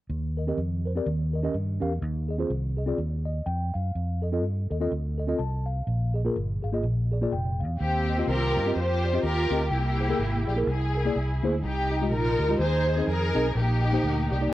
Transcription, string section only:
7.80 8.72 A#3 medium
7.80 8.72 C4 medium
7.80 8.25 G4 medium
8.29 8.76 F4 medium
8.29 8.76 G4 medium
8.29 8.73 A#4 loud
8.77 9.23 F4 medium
8.77 9.23 G4 medium
8.77 9.24 C5 medium
9.24 9.69 F4 medium
9.24 9.69 G4 medium
9.24 9.69 A#4 loud
9.72 10.64 A#3 medium
9.72 10.64 E4 medium
9.72 10.44 G4 medium
10.48 10.57 G4 medium
10.69 11.60 E4 medium
10.69 11.40 G#4 medium
11.64 12.11 D#4 medium
11.64 12.08 G4 medium
12.12 12.57 D#4 medium
12.12 12.57 F4 medium
12.12 12.57 A#4 loud
12.60 13.08 D#4 medium
12.60 13.52 G#4 medium
12.60 13.05 C5 loud
13.09 13.53 D#4 medium
13.09 13.53 A#4 loud
13.57 14.48 A#3 medium
13.57 14.48 D#4 medium
13.57 14.30 G4 loud
14.31 14.50 G4 medium

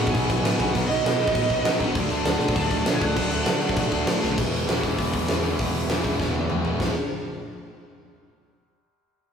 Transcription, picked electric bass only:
0.14 0.24 B1 loud
0.29 0.39 B1 medium
0.43 0.53 A2 medium
0.59 0.69 B1 medium
0.75 0.84 B1 loud
0.88 0.98 B1 loud
1.03 1.23 B2 loud
1.35 1.45 A2 loud
1.50 1.59 B1 loud
1.63 1.74 B2 medium
1.79 1.89 A1 medium
1.95 2.05 D2 loud
2.08 2.18 D2 medium
2.23 2.34 D2 loud
2.39 2.49 B2 loud
2.56 2.66 D2 loud
2.70 2.80 D2 loud
2.85 2.95 B2 loud
3.01 3.11 D2 loud
3.16 3.26 D2 medium
3.31 3.41 D2 medium
3.46 3.66 D3 medium
3.77 3.87 B2 loud
3.92 4.01 D2 medium
4.09 4.18 D3 medium
4.23 4.33 B1 medium
4.37 4.48 E1 medium
4.53 4.64 E1 medium
4.68 4.79 E1 medium
4.83 4.94 E1 medium
4.98 5.09 E1 medium
5.13 5.24 E2 medium
5.28 5.50 E2 medium
5.59 5.70 E1 medium
5.73 5.85 E1 medium
5.88 5.99 E1 medium
6.04 6.15 E1 medium
6.19 6.30 E1 medium
6.34 6.45 E2 medium
6.48 6.70 E2 medium
6.80 6.94 E1 medium

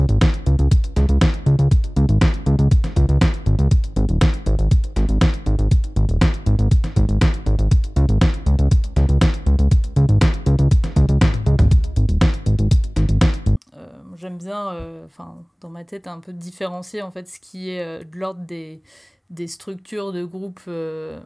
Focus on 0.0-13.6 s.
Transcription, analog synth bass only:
0.09 0.18 G#1 medium
0.46 0.56 C#2 medium
0.59 0.68 C#2 medium
0.96 1.06 C#2 loud
1.09 1.18 C#2 medium
1.46 1.56 C#2 medium
1.59 1.68 C#2 medium
1.96 2.06 C#2 loud
2.09 2.18 G#1 medium
2.46 2.56 C#2 medium
2.59 2.68 C#2 medium
2.96 3.06 C#2 loud
3.09 3.18 C#2 medium
3.46 3.56 G#1 loud
3.59 3.68 C#2 medium
3.96 4.06 G#1 medium
4.09 4.18 D#1 medium
4.46 4.56 G#1 medium
4.59 4.68 G#1 medium
4.96 5.06 G#1 loud
5.09 5.18 G#1 medium
5.46 5.56 G#1 medium
5.59 5.68 G#1 medium
5.96 6.06 G#1 medium
6.09 6.18 D#1 medium
6.46 6.56 G#1 medium
6.59 6.68 G#1 medium
6.96 7.06 G#1 loud
7.09 7.18 G#1 medium
7.46 7.56 G#1 medium
7.59 7.68 G#1 medium
7.96 8.06 C#2 loud
8.09 8.18 G#1 medium
8.46 8.56 C#2 loud
8.59 8.68 C#2 medium
8.96 9.06 C#2 loud
9.09 9.18 C#2 medium
9.46 9.56 C#2 medium
9.59 9.68 C#2 medium
9.96 10.06 C#2 medium
10.09 10.18 G#1 medium
10.46 10.56 C#2 loud
10.59 10.68 C#2 medium
10.96 11.06 C#2 loud
11.09 11.18 C#2 medium
11.46 11.56 C#2 loud
11.59 11.68 G#1 medium
11.96 12.06 G#1 medium
12.09 12.18 D#1 medium
12.46 12.56 G#1 medium
12.59 12.68 G#1 medium
12.96 13.06 G#1 loud
13.09 13.18 G#1 medium
13.46 13.56 G#1 medium

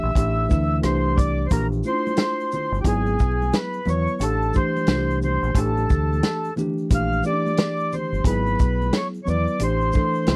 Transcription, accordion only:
0.00 0.80 E5 loud
0.84 1.19 C5 medium
1.17 1.47 D5 medium
1.46 1.51 C5 medium
1.52 1.67 A#4 loud
1.87 2.53 C5 loud
2.54 2.80 C5 loud
2.81 2.86 G4 medium
2.87 3.56 G#4 medium
3.55 3.89 B4 medium
3.89 4.23 C#5 loud
4.23 4.56 A4 loud
4.57 5.19 C5 loud
5.25 5.58 C5 medium
5.58 6.54 A4 medium
6.95 7.24 F5 loud
7.26 7.95 D5 loud
7.94 8.24 C5 medium
8.27 8.96 B4 loud
8.95 9.07 C#5 medium
9.23 9.28 C#5 medium
9.29 9.62 D5 loud
9.64 10.35 C5 loud

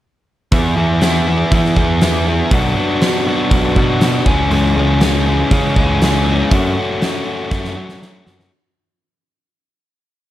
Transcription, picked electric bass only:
0.52 0.74 E2 medium
0.77 1.42 E2 medium
1.52 1.73 E3 medium
1.76 2.42 E2 medium
2.51 2.73 B1 loud
3.51 3.73 B1 medium
3.76 4.20 B2 medium
4.26 4.48 C#2 medium
4.51 4.73 C#2 loud
4.76 5.42 C#2 medium
5.51 5.73 C#3 medium
5.77 6.42 C#2 medium
6.52 6.74 F#2 medium
7.51 7.73 F#2 medium
7.77 8.20 F#3 medium
8.27 8.48 F#2 medium

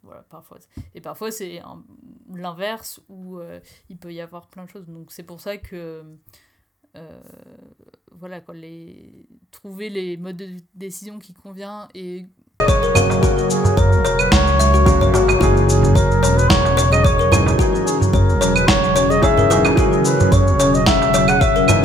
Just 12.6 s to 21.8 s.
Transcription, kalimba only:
12.68 12.81 C#5 loud
12.83 12.94 A#4 medium
12.95 13.22 A#4 medium
13.23 13.76 F#4 loud
13.77 13.91 C#5 medium
14.05 14.19 C#5 medium
14.32 14.45 F#5 loud
14.60 14.73 E5 medium
14.74 14.85 F#4 medium
14.86 15.00 F#4 medium
15.01 15.13 C#5 medium
15.14 15.28 F#4 medium
15.41 15.94 F#4 loud
15.96 16.10 C#5 medium
16.23 16.37 C#5 medium
16.50 16.76 F#5 loud
16.77 16.91 C#5 loud
16.92 17.04 G#4 medium
17.05 17.18 C#5 medium
17.19 17.31 A#4 medium
17.32 17.58 B4 medium
17.59 18.12 F#4 loud
18.14 18.28 C#5 medium
18.41 18.55 C#5 medium
18.68 18.94 F#5 loud
18.96 19.10 C#5 loud
19.10 19.22 G#4 medium
19.23 19.36 C#5 medium
19.38 19.49 A#4 medium
19.50 19.76 B4 medium
19.78 20.31 F#4 loud
20.32 20.46 C#5 medium
20.60 20.73 C#5 medium
20.87 21.13 F#5 loud
21.14 21.28 C#5 loud
21.29 21.41 G#4 medium
21.41 21.54 C#5 loud
21.56 21.67 A#4 medium
21.68 21.85 B4 medium

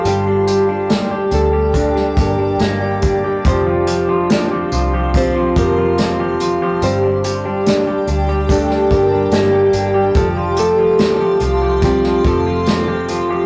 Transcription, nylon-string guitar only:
0.07 1.29 G3 medium
0.07 1.34 G4 loud
1.33 2.14 A3 medium
1.33 2.14 A4 medium
2.20 3.43 A#3 medium
2.20 3.06 A#4 medium
3.06 3.47 A4 medium
3.47 4.27 C4 medium
3.47 4.27 C5 loud
4.32 5.11 D4 medium
4.32 5.12 D5 loud
5.16 5.54 C4 medium
5.16 5.58 C5 loud
5.58 6.79 A#3 medium
5.58 6.84 A#4 medium
6.83 7.62 C4 medium
6.83 7.68 C5 loud
7.68 8.46 D4 medium
7.68 8.46 D5 loud
8.51 8.89 A3 medium
8.51 8.93 A4 loud
8.93 10.12 A#3 medium
8.93 10.16 A#4 medium
10.16 10.27 A3 medium
10.16 10.28 A4 loud
10.59 11.80 A3 medium
10.59 11.85 A4 loud
11.85 12.23 G3 medium
11.85 12.23 G4 loud
12.26 13.46 A3 medium
12.26 13.46 A4 medium

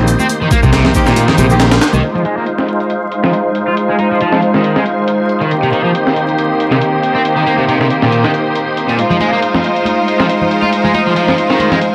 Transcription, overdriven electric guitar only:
0.20 0.26 C4 medium
0.42 0.47 D#3 medium
0.52 0.59 A#3 medium
0.64 0.69 C3 medium
0.73 0.84 C3 medium
0.85 0.91 C3 medium
1.07 1.27 A#2 medium
1.28 1.34 D#3 medium
1.39 1.46 C3 medium
1.94 2.03 D#3 medium
2.15 2.21 F3 medium
2.25 2.36 G#3 medium
2.37 2.43 A#3 medium
3.24 3.30 F3 medium
3.67 3.73 F4 medium
3.89 3.95 G#3 medium
3.99 4.06 D#4 medium
4.11 4.17 F3 medium
4.21 4.32 F3 medium
4.33 4.39 F3 medium
4.55 4.75 D#3 medium
4.76 4.82 G#3 medium
5.41 5.51 D#3 medium
5.63 5.69 C3 medium
5.73 5.84 D#3 medium
5.85 5.91 F3 medium
6.72 6.78 C3 medium
7.15 7.21 C4 medium
7.37 7.43 D#3 medium
7.47 7.54 A#3 medium
7.59 7.65 C3 medium
7.69 7.79 C3 medium
7.80 7.86 C3 medium
8.02 8.23 A#2 medium
8.24 8.30 D#3 medium
8.89 8.99 A#2 medium
9.11 9.17 F3 medium
9.21 9.32 G#3 medium
9.33 9.39 A#3 medium
10.20 10.26 F3 medium
10.63 10.69 F4 medium
10.85 10.91 G#3 medium
10.95 11.02 D#4 medium
11.07 11.13 F3 medium
11.16 11.27 F3 medium
11.28 11.34 F3 medium
11.50 11.71 D#3 medium
11.71 11.78 G#3 medium

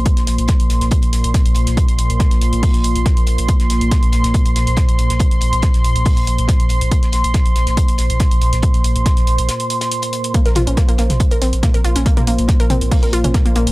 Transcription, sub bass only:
0.17 0.27 A#1 medium
0.27 0.38 A#1 loud
0.39 0.48 A#1 medium
0.60 0.70 A#1 medium
0.70 0.81 A#1 loud
0.81 0.91 A#1 medium
1.03 1.12 A#1 medium
1.13 1.24 A#1 loud
1.24 1.34 A#1 medium
1.46 1.55 A#1 medium
1.56 1.66 A#1 loud
1.67 1.77 A#1 medium
1.89 1.98 A#1 medium
1.99 2.09 A#1 loud
2.10 2.20 A#1 medium
2.31 2.41 A#1 medium
2.41 2.52 A#1 medium
2.53 2.63 A#1 medium
2.74 2.84 A#1 medium
2.84 2.95 A#1 loud
2.96 3.06 A#1 medium
3.17 3.27 A#1 medium
3.27 3.38 A#1 loud
3.38 3.48 A#1 medium
3.60 3.69 A#1 medium
3.70 3.81 A#1 loud
3.81 3.91 A#1 medium
4.03 4.12 A#1 medium
4.13 4.24 A#1 loud
4.24 4.34 A#1 medium
4.46 4.55 A#1 medium
4.56 4.66 A#1 loud
4.67 4.77 A#1 medium
4.88 4.98 A#1 medium
4.99 5.09 A#1 loud
5.10 5.20 A#1 medium
5.31 5.41 A#1 medium
5.42 5.52 A#1 loud
5.53 5.63 A#1 medium
5.74 5.84 A#1 medium
5.84 5.95 A#1 loud
5.96 6.06 A#1 medium
6.17 6.27 A#1 medium
6.27 6.38 A#1 medium
6.39 6.49 A#1 medium
6.60 6.70 A#1 medium
6.70 6.81 A#1 loud
6.81 6.91 A#1 medium
7.03 7.12 A#1 medium
7.13 7.24 A#1 loud
7.24 7.34 A#1 medium
7.46 7.55 A#1 medium
7.56 7.66 A#1 loud
7.67 7.77 A#1 medium
7.89 7.98 A#1 medium
7.99 8.09 A#1 loud
8.10 8.20 A#1 medium
8.31 8.41 A#1 medium
8.41 8.52 A#1 loud
8.53 8.63 A#1 medium
8.74 8.84 A#1 medium
8.84 8.95 A#1 loud
8.96 9.06 A#1 medium
9.17 9.27 A#1 medium
9.27 9.38 A#1 loud
9.38 9.48 A#1 medium
10.46 10.55 A#1 medium
10.56 10.67 A#1 loud
10.67 10.77 A#1 medium
10.89 10.98 A#1 medium
10.99 11.09 A#1 loud
11.10 11.20 A#1 medium
11.31 11.41 A#1 medium
11.42 11.52 A#1 medium
11.53 11.63 A#1 medium
11.74 11.84 A#1 medium
11.84 11.95 A#1 loud
11.96 12.06 A#1 medium
12.17 12.27 A#1 medium
12.27 12.38 A#1 loud
12.39 12.49 A#1 medium
12.60 12.70 A#1 medium
12.70 12.81 A#1 loud
12.81 12.91 A#1 medium
13.03 13.12 A#1 medium
13.13 13.24 A#1 loud
13.24 13.34 A#1 medium
13.46 13.55 A#1 medium
13.56 13.66 A#1 loud
13.67 13.71 A#1 medium

